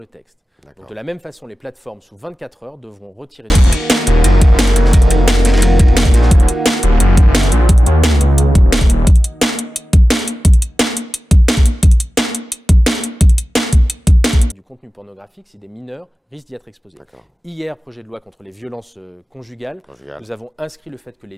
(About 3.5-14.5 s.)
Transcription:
<<
  \new Staff \with { instrumentName = "Analog synth pad" } { \time 4/4 \key ees \minor \tempo 4 = 174 << { <ees' bes' ges''>1~ | <ees' bes' ges''>1~ | <ees' bes' ges''>1~ | <ees' bes' ges''>1~ |
<ees' bes' ges''>1~ | <ees' bes' ges''>1 | r1 | r1 | } \\ { f''1~ | f''1~ | f''1 | ees''1~ |
ees''1~ | ees''1 | r1 | r1 | } >> }
  \new Staff \with { instrumentName = "Detuned saw bass" } { \clef bass \time 4/4 \key ees \minor ees,,8 r4 ees,,8 ges,,4. f,,8~ | f,,2.~ f,,8 bes,,8 | ees,,8 r4 ees,,8 ges,,4. bes,,8~ | bes,,8 ees,4 des,4 ees,,4 ees,,8 |
r1 | r1 | r1 | r1 | }
  \new DrumStaff \with { instrumentName = "Drums" } \drummode { \time 4/4 <cymc hh bd cymr>16 hh16 <hh cymr>8 <hh cymr sn>8 <hh cymr>8 <hh cymr>8 <hh bd cymr>8 <hh cymr sn>16 <hh sn>16 <hh cymr>16 sn16 | <hh bd cymr>16 hh16 <hh cymr>8 <hh cymr sn>8 <hh cymr sn>16 <cymr sn>32 <cymr sn>32 <hh cymr>8 <hh bd cymr>16 cymr16 <hh cymr sn>16 <hh bd cymr>16 <hh cymr sn>16 sn16 | <hh bd>16 hh16 hh8 <hh sn>8 hh8 hh8 <hh bd>8 <hh sn>16 hh16 hh8 | <hh bd>16 hh16 hh8 <hh sn>8 hh8 hh8 <hh bd>8 <hh sn>16 <hh bd>16 hh8 |
<hh bd>16 hh16 hh8 <hh sn>8 hh8 hh8 <hh bd>8 <hh sn>16 hh16 hh8 | <hh bd>16 hh16 hh8 <hh sn>8 hh8 hh8 <hh bd>8 <hh sn>16 <hh bd>16 hh8 | <hh bd>16 hh16 hh8 <hh sn>8 hh8 hh8 <hh bd>8 <hh sn>16 hh16 hh8 | <hh bd>16 hh16 hh8 <hh sn>8 <hh bd>8 hh8 <hh bd>8 <hh sn>16 <hh bd>16 hh8 | }
>>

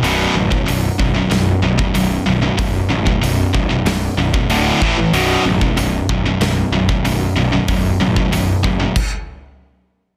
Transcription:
<<
  \new Staff \with { instrumentName = "Distorted electric guitar" } { \clef bass \time 4/4 \key b \minor \tempo 4 = 94 <b,, fis, b,>8 <b,, fis,>16 <b,, fis,>16 <b,, fis,>8 <b,, fis,>16 <b,, fis,>16 <b,, fis,>8 <b,, fis,>16 <b,, fis,>16 <b,, fis,>8 <b,, fis,>16 <b,, fis,>16 | <b,, fis,>8 <b,, fis,>16 <b,, fis,>16 <b,, fis,>8 <b,, fis,>16 <b,, fis,>16 <b,, fis,>8 <b,, fis,>16 <b,, fis,>16 <d, a, d>8 <a, e a>16 <a, e>16 | <b,, fis, b,>8 <b,, fis,>16 <b,, fis,>16 <b,, fis,>8 <b,, fis,>16 <b,, fis,>16 <b,, fis,>8 <b,, fis,>16 <b,, fis,>16 <b,, fis,>8 <b,, fis,>16 <b,, fis,>16 | <b,, fis,>8 <b,, fis,>16 <b,, fis,>16 <b,, fis,>8 <b,, fis,>16 <b,, fis,>16 r2 | }
  \new Staff \with { instrumentName = "Distorted electric guitar" } { \clef bass \time 4/4 \key b \minor <b,, fis, b,>8 <b,, fis,>16 <b,, fis,>16 <b,, fis,>8 <b,, fis,>16 <b,, fis,>16 <b,, fis,>8 <b,, fis,>16 <b,, fis,>16 <b,, fis,>8 <b,, fis,>16 <b,, fis,>16 | <b,, fis,>8 <b,, fis,>16 <b,, fis,>16 <b,, fis,>8 <b,, fis,>16 <b,, fis,>16 <b,, fis,>8 <b,, fis,>16 <b,, fis,>16 <d, a, d>8 <a, e a>16 <a, e>16 | <b,, fis, b,>8 <b,, fis,>16 <b,, fis,>16 <b,, fis,>8 <b,, fis,>16 <b,, fis,>16 <b,, fis,>8 <b,, fis,>16 <b,, fis,>16 <b,, fis,>8 <b,, fis,>16 <b,, fis,>16 | <b,, fis,>8 <b,, fis,>16 <b,, fis,>16 <b,, fis,>8 <b,, fis,>16 <b,, fis,>16 r2 | }
  \new Staff \with { instrumentName = "Picked electric bass" } { \clef bass \time 4/4 \key b \minor b,,,8 a,,8 b,,,8 b,,,8 b,,,8 b,,,8 b,,,8 b,,,8 | b,,,8 a,,8 b,,,8 b,,,8 b,,,8 b,,,8 d,,8 a,,8 | b,,,8 a,,8 b,,,8 b,,,8 b,,,8 b,,,8 b,,,8 b,,,8 | b,,,8 a,,8 b,,,8 fis,,8 r2 | }
  \new DrumStaff \with { instrumentName = "Drums" } \drummode { \time 4/4 hho8. bd16 hho8 bd8 <hho sn>8. bd16 hho4 | <hho bd>8. bd16 hho8 bd8 <hho sn>8. bd16 hho8 bd8 | hho8. bd16 hho8 bd8 <hho sn>8. bd16 hho4 | <hho bd>8. bd16 hho8 bd8 <cymc bd>4 r4 | }
>>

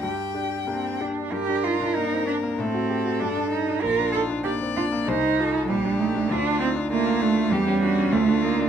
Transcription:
<<
  \new Staff \with { instrumentName = "Violin" } { \time 2/4 \key g \minor \tempo 4 = 96 g''4. r8 | bes'2 | a'2 | f'4 d''4 |
c''8 a'8 g'4 | f'4 f'4 | g'8 fis'8 f'4 | }
  \new Staff \with { instrumentName = "Cello" } { \time 2/4 \key g \minor g'4 c'8 d'8 | g'8 f'8 ees'8 d'8 | c'4 d'8 ees'8 | bes'8 a'8 g'8 f'8 |
ees'4 g8 a8 | d'8 c'8 bes8 a8 | g4 a8 bes8 | }
  \new Staff \with { instrumentName = "Grand piano" } { \time 2/4 \key g \minor g,8 <d' g'>8 <bes d' g'>8 <d' g'>8 | g,16 d'16 ees'16 d'16 bes16 c'16 d'16 bes16 | a,16 fis'16 g'16 fis'16 g,16 d'16 ees'16 d'16 | bes,,16 d'16 ees'16 d'16 bes16 c'16 d'16 bes16 |
c,16 ees'16 f'16 ees'16 bes,,16 d'16 ees'16 d'16 | d,16 d'16 ees'16 d'16 a16 bes16 d'16 a16 | e,16 cis'16 d'16 cis'16 d,16 d'16 ees'16 d'16 | }
>>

